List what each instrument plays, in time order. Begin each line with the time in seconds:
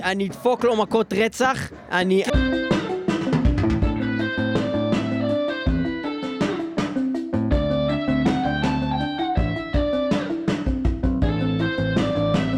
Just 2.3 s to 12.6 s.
2.33 synth arpeggio sound C4, lead electric guitar C5, kick, snare, closed hi-hat
2.53 synth arpeggio sound E4, closed hi-hat
2.71 synth arpeggio sound E4, snare, closed hi-hat
2.89 synth arpeggio sound F#4, closed hi-hat
3.08 synth arpeggio sound E4, snare
3.21 snare
3.27 synth arpeggio sound C4
3.32 high tom
3.45 synth arpeggio sound D4, kick, mid tom
3.58 mid tom
3.63 picked electric bass A2, synth arpeggio sound E4
3.70 floor tom
3.82 picked electric bass A2, synth arpeggio sound D4, lead electric guitar A4, kick, closed hi-hat
4.00 synth arpeggio sound C4, lead electric guitar B4, closed hi-hat
4.19 synth arpeggio sound E4, lead electric guitar C5, closed hi-hat
4.37 picked electric bass A2, synth arpeggio sound C4, closed hi-hat
4.55 synth arpeggio sound C4, lead electric guitar D5, snare, closed hi-hat
4.74 picked electric bass A2, synth arpeggio sound D4, closed hi-hat
4.92 synth arpeggio sound C4, lead electric guitar E5, snare, closed hi-hat
5.11 synth arpeggio sound C4, closed hi-hat
5.21 lead electric guitar D5
5.29 synth arpeggio sound D4, closed hi-hat
5.48 synth arpeggio sound E4, lead electric guitar C5, closed hi-hat
5.66 picked electric bass E2, synth arpeggio sound C4, lead electric guitar B4, kick, closed hi-hat
5.85 synth arpeggio sound E4, closed hi-hat
6.03 synth arpeggio sound D4, lead electric guitar A4, closed hi-hat
6.22 synth arpeggio sound C4, snare, closed hi-hat
6.41 synth arpeggio sound D4, snare, closed hi-hat
6.59 synth arpeggio sound E4, closed hi-hat
6.77 synth arpeggio sound D4, snare, closed hi-hat
6.96 synth arpeggio sound C4, closed hi-hat
7.15 synth arpeggio sound E4, closed hi-hat
7.33 picked electric bass A2, synth arpeggio sound C4, closed hi-hat
7.51 picked electric bass D2, synth arpeggio sound D4, lead electric guitar D5, kick, closed hi-hat
7.70 synth arpeggio sound C4, closed hi-hat
7.89 synth arpeggio sound D4, lead electric guitar E5, closed hi-hat
8.08 picked electric bass D2, synth arpeggio sound C4, closed hi-hat
8.25 synth arpeggio sound C4, lead electric guitar F#5, snare, closed hi-hat
8.44 picked electric bass D2, synth arpeggio sound D4, lead electric guitar G5, closed hi-hat
8.62 synth arpeggio sound C4, lead electric guitar A5, snare, closed hi-hat
8.82 synth arpeggio sound C4, closed hi-hat
8.92 lead electric guitar G5
9.00 synth arpeggio sound D4, closed hi-hat
9.19 synth arpeggio sound E4, lead electric guitar F#5, closed hi-hat
9.36 picked electric bass A1, synth arpeggio sound D4, lead electric guitar E5, kick, closed hi-hat
9.56 synth arpeggio sound E4, closed hi-hat
9.73 synth arpeggio sound D4, lead electric guitar D5, kick, closed hi-hat
9.93 synth arpeggio sound C4, closed hi-hat
10.11 synth arpeggio sound D4, snare, closed hi-hat
10.30 synth arpeggio sound E4, closed hi-hat
10.48 synth arpeggio sound D4, snare, closed hi-hat
10.66 synth arpeggio sound C4, kick, closed hi-hat
10.85 synth arpeggio sound E4, kick, closed hi-hat
11.03 picked electric bass B1, synth arpeggio sound C4, kick, closed hi-hat
11.21 picked electric bass A1, synth arpeggio sound D4, lead electric guitar A4, kick, closed hi-hat
11.40 synth arpeggio sound C4, closed hi-hat
11.59 synth arpeggio sound E4, lead electric guitar C5, closed hi-hat
11.77 picked electric bass A1, synth arpeggio sound C4, closed hi-hat
11.96 synth arpeggio sound C4, lead electric guitar D5, snare, closed hi-hat
12.15 picked electric bass A1, synth arpeggio sound D4, closed hi-hat
12.34 synth arpeggio sound C4, lead electric guitar E5, snare, closed hi-hat
12.53 synth arpeggio sound C4, closed hi-hat